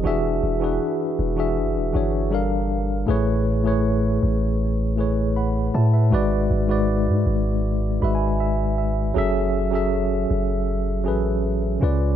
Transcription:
<<
  \new Staff \with { instrumentName = "Tine electric piano" } { \time 4/4 \key fis \minor \tempo 4 = 79 << { r1 | r2. <fis'' b''>8 <e'' a''>16 <b' e''>16~ | <b' e''>16 r4. r16 \tuplet 3/2 { r8. b''16 gis''8 } e''8 e''8 | r1 | } \\ { <e d' fis' gis' e''>8 r16 <e d' fis' gis' b'>8 r8 <e d' fis' gis' e''>8 r16 <e d' fis' gis' cis''>8 <g d' a' bes' f''>8. r16 | <a, a gis' b' cis''>8 r16 <a, a gis' b' cis''>4 r8. <a, a gis' b' cis''>4 r8 | <gis, gis fis' b' d''>8 r16 <gis, gis fis' b' d''>4 r8. <gis, gis fis' b' e''>4 r8 | <fis cis' gis' a' e''>8 r16 <fis cis' gis' a' e''>4 r8. <fis cis' gis' a' b'>4 <cis cis' eis' b' d''>8 | } >> }
  \new Staff \with { instrumentName = "808-style bass" } { \clef bass \time 4/4 \key fis \minor e,,8 e,,8 r8 e,,8 fis,,16 e,,16 g,,4. | a,,4. a,,2 a,8 | gis,,8 gis,,8. gis,16 gis,,4 gis,,4. | fis,,4. fis,,4 a,,4 cis,8 | }
>>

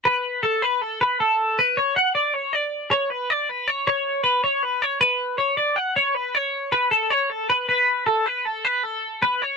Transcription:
\new Staff \with { instrumentName = "Clean electric guitar" } { \time 5/4 \key a \mixolydian \tempo 4 = 157 b'4 a'8 b'8 a'8 b'8 a'4 b'8 cis''8 | fis''8 d''8 cis''8 d''4 cis''8 b'8 d''8 b'8 cis''8 | cis''4 b'8 cis''8 b'8 cis''8 b'4 cis''8 d''8 | fis''8 cis''8 b'8 cis''4 b'8 a'8 cis''8 a'8 b'8 |
b'4 a'8 b'8 a'8 b'8 a'4 b'8 cis''8 | }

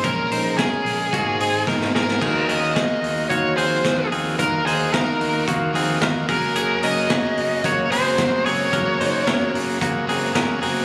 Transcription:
<<
  \new Staff \with { instrumentName = "Lead electric guitar" } { \time 4/4 \key ees \dorian \tempo 4 = 110 bes'4 aes'2 r8 bes'8~ | bes'8 ees''4. des''8 c''4 r8 | bes'8 aes'8 bes'4 r4. bes'8~ | bes'8 ees''4. des''8 c''4 des''8~ |
des''4. r2 r8 | }
  \new Staff \with { instrumentName = "Transistor combo organ" } { \time 4/4 \key ees \dorian r1 | <ees' f' ges'>8 <ees' f' ges'>8 <ees' f' ges'>8 <ees' f' ges'>8 <ees' f' ges'>8 <ees' f' ges'>8 <ees' f' ges'>8 <ees' f' ges'>8 | <ees' f' ges'>8 <ees' f' ges'>8 <ees' f' ges'>8 <ees' f' ges'>8 <ees' f' ges'>8 <ees' f' ges'>8 <ees' f' ges'>8 <bes ges' aes'>8~ | <bes ges' aes'>8 <bes ges' aes'>8 <bes ges' aes'>8 <bes ges' aes'>8 <bes ges' aes'>8 <bes ges' aes'>8 <bes ges' aes'>8 <bes ges' aes'>8 |
<bes ges' aes'>8 <bes ges' aes'>8 <bes ges' aes'>8 <bes ges' aes'>8 <bes ges' aes'>8 <bes ges' aes'>8 <bes ges' aes'>8 <bes ges' aes'>8 | }
  \new Staff \with { instrumentName = "Clean electric guitar" } { \time 4/4 \key ees \dorian <des' bes'>8 <ees' c''>8 <des' bes'>4 <bes ges'>8 <c' aes'>8 <ees' bes'>8 <c' aes'>8 | <ees' aes'>8 <des' bes'>8 <ees' aes'>4 <bes ges'>8 <c' aes'>4 <c' aes'>8 | <ees' bes'>8 <ees' c''>8 <ees' bes'>4 <bes ges'>8 <c' aes'>8 <ees' bes'>8 <des' aes'>8 | <des' aes'>8 <des' bes'>8 <des' aes'>4 <bes ges'>8 <c' aes'>4 <c' aes'>8 |
<des' bes'>8 <ees' c''>8 <des' bes'>4 <bes ges'>8 <c' aes'>8 <des' bes'>8 <c' aes'>8 | }
  \new Staff \with { instrumentName = "Overdriven electric guitar" } { \time 4/4 \key ees \dorian <bes, f aes des' aes'>8. <aes des' aes'>8. <f aes des' aes'>8 <aes bes ees' aes' c''>16 <ees' aes' c''>8. <bes ees' aes' c''>8 <bes ees' aes' c''>8 | <ees bes ges' bes'>8. <bes ges' bes'>8 <bes ges' bes'>4~ <bes ges' bes'>16 <f bes ges' bes'>8 <f bes ges' bes'>8 <f bes ges' bes'>8 | <ees bes ges' bes'>8. <bes ges' bes'>8 <bes ges' bes'>4~ <bes ges' bes'>16 <f bes ges' bes'>8 <f bes ges' bes'>8 <aes des' ges' bes'>8 | <ges aes des' ges' bes'>8. <des' ges' bes'>8 <des' ges' bes'>4~ <des' ges' bes'>16 <aes des' ges' bes'>8 <aes des' ges' bes'>8 <aes des' ges' bes'>8 |
<ges aes des' ges' bes'>8. <des' ges' bes'>8 <des' ges' bes'>4~ <des' ges' bes'>16 <aes des' ges' bes'>8 <aes des' ges' bes'>8 <aes des' ges' bes'>8 | }
  \new Staff \with { instrumentName = "Picked electric bass" } { \clef bass \time 4/4 \key ees \dorian bes,,8 bes,,8. r16 bes,,8 aes,,8 aes,,8 aes,,8 aes,,8 | ees,8 ees,8. r16 ees,8 ees,8 ees,8 ees,8 ees,8 | ees,8 ees,8. r16 ees,8 ees,8 ees,8 ees,8 ges,,8~ | ges,,8 ges,,8. r16 ges,,8 ges,,8 ges,,8 ges,,8 ges,,8 |
ges,,8 ges,,8. r16 ges,,8 ges,,8 ges,,8 ges,,8 ges,,8 | }
  \new DrumStaff \with { instrumentName = "Drums" } \drummode { \time 4/4 <hh bd>8 hho8 <hh bd sn>8 hho8 <hh bd>8 hho8 <bd sn>16 sn16 sn16 sn16 | <cymc bd>8 hho8 <hh bd sn>8 hho8 <hh bd>8 hho8 <hh bd sn>8 hho8 | <hh bd>8 hho8 <hh bd sn>8 hho8 <hh bd>8 hho8 <hh bd sn>8 <hho bd>8 | hh8 hho8 <hh bd sn>8 hho8 <hh bd>8 hho8 <hh bd sn>8 hho8 |
<hh bd>8 hho8 <hh bd sn>8 hho8 <hh bd>8 hho8 <hh bd sn>8 hho8 | }
>>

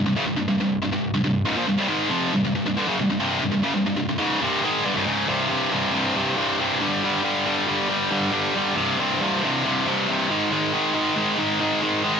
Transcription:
\new Staff \with { instrumentName = "Distorted electric guitar" } { \clef bass \time 4/4 \key c \minor \tempo 4 = 138 <c, g,>16 <fis, des>16 <c, g,>16 <c, g,>16 <c, g,>16 <c, g,>8 <c, g,>16 <c, g,>8 <c, g,>16 <c, g,>8 <des, aes,>16 <bes, f>16 <c, g,>16 | <c, g,>16 <aes, ees aes>8 <f, c f>8 <c, g,>16 <c, g,>16 <c, g,>16 <c, g,>16 <g, d>16 <fis, des>16 <c, g,>16 <c, g,>16 <c, g, c>8 <c, g,>16 | <c, g,>16 <fis, des>16 <c, g,>16 <c, g,>16 <c, g,>16 <c, g,>16 <des, aes, des>8 <c, g, c>8 <aes, ees aes>8 <g, d>16 <c, g,>16 <des, aes, des>8 | <c, g, c>8 <c, g, c>8 <c, g, c>8 <c, g, c>8 <c, g, c>8 <c, g, c>8 <c, g, c>8 <g, d g>8 |
<g, d g>8 <g, d g>8 <g, d g>8 <g, d g>8 <g, d g>8 <g, d g>8 <g, d g>8 <g, d g>8 | <c, g, c>8 <c, g, c>8 <c, g, c>8 <c, g, c>8 <c, g, c>8 <c, g, c>8 <c, g, c>8 <aes, ees aes>8 | <aes, ees aes>8 <aes, ees aes>8 <aes, ees aes>8 <aes, ees aes>8 <aes, ees aes>8 <aes, ees aes>8 <aes, ees aes>8 <aes, ees aes>8 | }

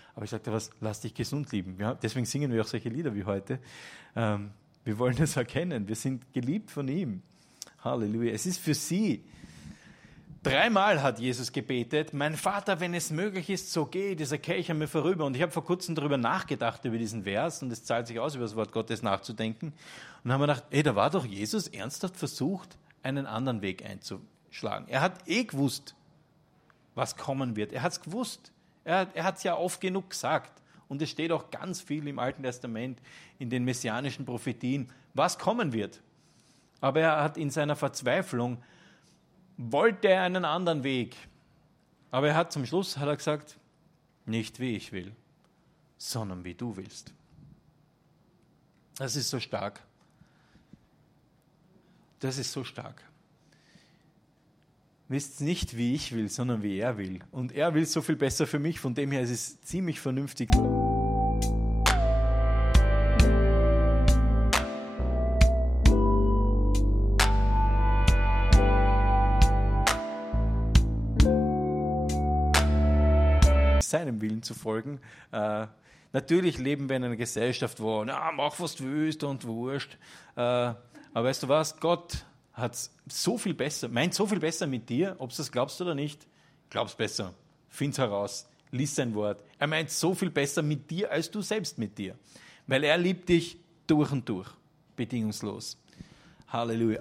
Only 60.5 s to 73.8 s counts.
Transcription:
<<
  \new Staff \with { instrumentName = "Soft synth lead" } { \time 6/8 \key g \major \tempo 4. = 45 g''4. e''4 d''8 | r4. e''4. | b''4 r8 a''4. | g''4. e''4 r8 |
fis''4 fis''8 e''4 d''8 | }
  \new Staff \with { instrumentName = "Tine electric piano" } { \time 6/8 \key g \major <a c' e' g' a' b'>2. | <a b c' e' g' d''>2. | <a d' e' g' b'>2. | <a d' e' g' b'>2. |
<a d' e' f' fis' c''>2. | }
  \new Staff \with { instrumentName = "Horn section" } { \time 6/8 \key g \major r4. <e c' g'>4.~ | <e c' g'>2~ <e c' g'>8 r8 | r4. <e d' b'>4.~ | <e d' b'>2~ <e d' b'>8 r8 |
r4. <fis e' a'>4. | }
  \new Staff \with { instrumentName = "Analog synth bass" } { \clef bass \time 6/8 \key g \major a,,2~ a,,8 aes,,8 | a,,4. b,,8 b,,4 | g,,2~ g,,8 fis,,8 | g,,4. a,,8 a,,4 |
d,2~ d,8 cis,8 | }
  \new DrumStaff \with { instrumentName = "Drums" } \drummode { \time 6/8 <hh bd>4 hh8 <hc hh>4 <hh bd>8 | <hh bd>4 <hh bd>8 <hc hh>4 <hh bd>8 | <hh bd>4 hh8 <hc hh>4 <hh bd>8 | <hh bd>4 <hh bd>8 <hc hh>4 <hh bd>8 |
<hh bd>4 hh8 <hc hh>4 <hh bd>8 | }
>>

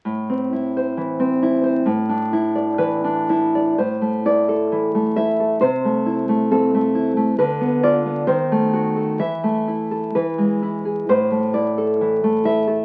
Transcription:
\new Staff \with { instrumentName = "Nylon-string guitar" } { \time 2/4 \key a \minor \tempo 4 = 66 << { r2 | r4 b'4 | c''8 d''4 e''8 | c''4 a'4 |
b'8 d''8 bis'4 | e''4 b'4 | c''8 d''4 e''8 | } \\ { a,16 c'16 e'16 c''16 e16 c'16 e'16 c''16 | a,16 d'16 e'16 d''16 e16 d'16 e'16 d''16 | a,16 a16 e'16 a'16 e16 a16 e'16 a'16 | c16 a16 e'16 a16 c'16 a16 e'16 a16 |
d16 b16 f'16 b16 dis16 a16 fis'16 a'16 | e16 a16 e'16 a'16 e16 gis16 e'16 gis'16 | a,16 a16 e'16 a'16 e16 a16 e'16 a'16 | } >> }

